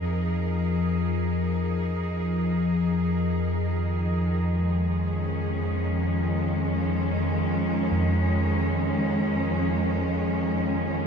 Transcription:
0.00 11.06 F2 medium
0.00 2.97 F3 medium
0.00 11.06 F3 medium
0.00 4.65 D#4 medium
0.00 6.36 G#4 medium
0.00 4.52 A#4 medium
2.96 11.06 F2 medium
3.65 11.06 D#3 medium
4.49 11.06 G#3 medium
4.89 11.06 C#4 medium
7.92 11.06 F2 medium

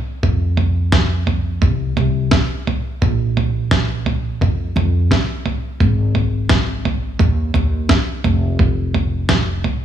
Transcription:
0.23 1.58 F2 loud
0.23 kick loud
0.23 floor tom medium
0.57 floor tom medium
0.92 kick loud
0.92 snare loud
0.92 floor tom medium
1.27 floor tom loud
1.62 1.94 C2 loud
1.62 kick loud
1.62 floor tom loud
1.97 2.29 C2 loud
1.97 floor tom loud
2.31 kick loud
2.31 snare loud
2.31 floor tom loud
2.67 floor tom loud
3.02 4.37 A#1 loud
3.02 kick loud
3.02 floor tom medium
3.37 floor tom medium
3.71 kick loud
3.71 snare loud
3.71 floor tom medium
4.06 floor tom loud
4.41 4.73 F2 medium
4.41 kick loud
4.41 floor tom loud
4.76 5.08 F2 loud
4.76 floor tom medium
5.11 kick loud
5.11 snare loud
5.11 floor tom loud
5.46 floor tom medium
5.80 7.16 G#1 loud
5.80 kick loud
5.80 floor tom medium
6.15 floor tom medium
6.49 kick loud
6.49 snare loud
6.49 floor tom medium
6.85 floor tom loud
7.19 7.52 D#2 loud
7.19 kick loud
7.19 floor tom medium
7.54 7.87 D#2 loud
7.54 floor tom loud
7.89 kick loud
7.89 snare loud
7.89 floor tom medium
8.24 9.61 F1 loud
8.24 floor tom loud
8.59 kick loud
8.59 floor tom medium
8.94 floor tom medium
9.29 kick loud
9.29 snare loud
9.29 floor tom medium
9.64 floor tom medium

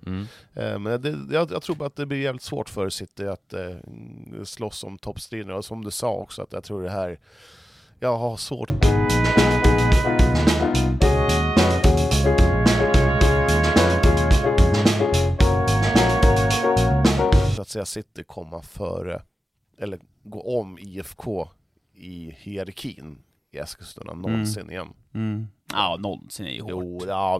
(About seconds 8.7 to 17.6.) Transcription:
8.81 9.02 G#1 medium
8.81 10.71 G#3 medium
8.81 9.15 B3 medium
8.81 9.16 D#4 medium
8.81 10.72 D#4 medium
8.81 9.16 G#4 medium
8.81 10.71 B4 medium
8.81 kick medium
8.81 closed hi-hat medium
9.09 9.29 A#1 medium
9.09 closed hi-hat medium
9.23 snare soft
9.36 9.57 B1 medium
9.36 9.53 B3 medium
9.36 9.54 D#4 medium
9.36 9.54 G#4 medium
9.36 snare loud
9.36 closed hi-hat medium
9.50 closed hi-hat soft
9.62 9.94 A#1 medium
9.62 9.88 B3 medium
9.62 9.89 D#4 medium
9.62 9.89 G#4 medium
9.62 kick medium
9.62 closed hi-hat medium
9.78 closed hi-hat soft
9.92 kick medium
9.92 closed hi-hat medium
10.05 10.39 B3 medium
10.05 10.39 D#4 medium
10.05 10.39 F4 medium
10.19 10.29 B1 medium
10.19 kick medium
10.19 closed hi-hat medium
10.33 10.63 D#2 medium
10.33 snare soft
10.47 snare loud
10.47 closed hi-hat medium
10.60 10.85 B3 medium
10.60 10.86 D#4 medium
10.60 10.86 F4 medium
10.74 10.94 C2 medium
10.74 closed hi-hat medium
11.01 11.22 C#2 medium
11.01 11.82 G#3 medium
11.01 11.35 C#4 medium
11.01 11.82 F#4 medium
11.01 11.35 F#4 medium
11.01 11.36 G#4 medium
11.01 11.82 D#5 medium
11.01 kick loud
11.01 closed hi-hat medium
11.28 11.48 D#2 medium
11.28 closed hi-hat medium
11.56 11.76 F2 medium
11.56 11.73 C#4 medium
11.56 11.74 F#4 medium
11.56 11.74 B4 medium
11.56 snare medium
11.56 closed hi-hat medium
11.70 closed hi-hat soft
11.83 12.04 D#2 medium
11.83 12.08 C#4 medium
11.83 12.09 F#4 medium
11.83 12.09 G#4 medium
11.83 kick medium
11.83 closed hi-hat medium
11.97 closed hi-hat soft
12.11 12.31 C#2 loud
12.11 15.09 G#3 medium
12.11 15.09 F4 medium
12.11 15.09 C#5 medium
12.11 closed hi-hat medium
12.24 12.58 C#4 medium
12.24 12.59 F4 medium
12.24 12.59 G#4 medium
12.38 12.49 F2 medium
12.38 kick medium
12.38 closed hi-hat soft
12.53 12.83 A#1 medium
12.66 snare loud
12.66 closed hi-hat medium
12.79 13.04 C#4 medium
12.79 13.05 F4 medium
12.79 13.05 G#4 medium
12.93 13.14 C2 medium
12.93 kick medium
12.93 snare soft
12.93 closed hi-hat medium
13.20 13.41 C#2 medium
13.20 13.54 C#4 medium
13.20 13.54 F4 medium
13.20 13.55 G#4 medium
13.20 kick loud
13.20 closed hi-hat medium
13.48 13.68 D#2 medium
13.48 closed hi-hat medium
13.62 snare soft
13.76 13.96 F2 medium
13.76 13.93 C#4 medium
13.76 13.93 F4 medium
13.76 13.94 B4 medium
13.76 snare loud
13.76 closed hi-hat medium
13.90 closed hi-hat soft
14.03 14.34 D#2 medium
14.03 14.28 C#4 medium
14.03 14.29 F4 medium
14.03 14.29 G#4 medium
14.03 kick medium
14.03 closed hi-hat medium
14.17 closed hi-hat soft
14.31 kick medium
14.31 closed hi-hat medium
14.44 14.77 C#4 medium
14.44 14.78 F4 medium
14.44 14.78 G#4 medium
14.58 14.68 F2 medium
14.58 kick medium
14.58 closed hi-hat soft
14.72 15.02 G#2 medium
14.72 snare soft
14.85 snare loud
14.85 closed hi-hat medium
14.99 15.24 C#4 medium
14.99 15.25 F4 medium
14.99 15.25 G#4 medium
15.12 15.33 F1 medium
15.12 closed hi-hat medium
15.39 15.60 F#1 medium
15.39 17.28 A#3 medium
15.39 15.73 C#4 medium
15.39 15.73 F#4 medium
15.39 17.28 F#4 medium
15.39 15.74 A#4 medium
15.39 17.28 C#5 medium
15.39 kick loud
15.39 closed hi-hat medium
15.67 15.87 G#1 medium
15.67 closed hi-hat medium
15.82 snare soft
15.94 16.14 A#1 medium
15.94 16.12 C#4 medium
15.94 16.12 F#4 medium
15.94 16.13 A#4 medium
15.94 snare medium
15.94 closed hi-hat medium
16.09 closed hi-hat soft
16.21 16.52 G#1 medium
16.21 16.47 C#4 medium
16.21 16.47 F#4 medium
16.21 16.48 A#4 medium
16.21 kick medium
16.21 closed hi-hat medium
16.36 closed hi-hat soft
16.50 closed hi-hat medium
16.63 16.96 C#4 medium
16.63 16.97 F#4 medium
16.63 16.97 A#4 medium
16.76 16.87 A#1 medium
16.76 closed hi-hat soft
16.90 17.20 C#2 medium
17.05 snare loud
17.05 closed hi-hat medium
17.17 17.43 C#4 medium
17.17 17.43 F#4 medium
17.17 17.43 A#4 medium
17.32 17.52 G1 medium
17.32 kick medium
17.32 snare soft
17.32 open hi-hat medium

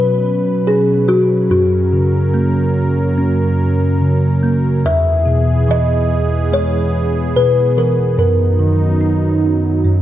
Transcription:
0.00 1.47 B2 soft
0.00 1.49 B2 medium
0.00 1.08 F#3 soft
0.00 4.81 F#3 medium
0.00 0.63 C#4 soft
0.00 4.82 C#4 medium
0.00 0.70 B4 medium
0.00 1.49 B4 medium
0.67 1.49 C#4 soft
0.67 0.86 G#4 medium
1.08 1.49 F#3 soft
1.08 1.50 F#4 medium
1.50 4.80 F#2 medium
1.50 4.81 F#2 medium
1.50 3.97 F#4 medium
1.50 4.81 A#4 medium
1.93 3.55 C#3 soft
2.34 3.97 A#3 soft
3.18 4.81 C#4 soft
4.01 4.82 C#3 soft
4.43 4.83 A#3 soft
4.85 8.14 E2 medium
4.85 8.15 E2 medium
4.85 8.15 E3 medium
4.85 9.81 B3 medium
4.85 8.15 G#4 medium
4.85 5.71 E5 loud
5.26 6.89 B2 soft
5.68 7.31 E3 soft
5.68 6.55 D#5 medium
6.52 8.14 G#3 soft
6.52 7.38 C#5 medium
7.36 8.16 B2 soft
7.36 7.78 B4 medium
7.77 8.17 E3 soft
7.77 8.16 A#4 medium
8.18 9.81 F#2 medium
8.18 10.02 F#2 medium
8.18 10.02 F#3 medium
8.18 9.83 D#4 medium
8.18 10.02 A#4 medium
8.59 9.81 D#3 soft
9.01 9.82 D#4 soft
9.84 10.02 F#2 soft
9.84 10.02 A#3 medium
9.84 10.02 C#4 medium

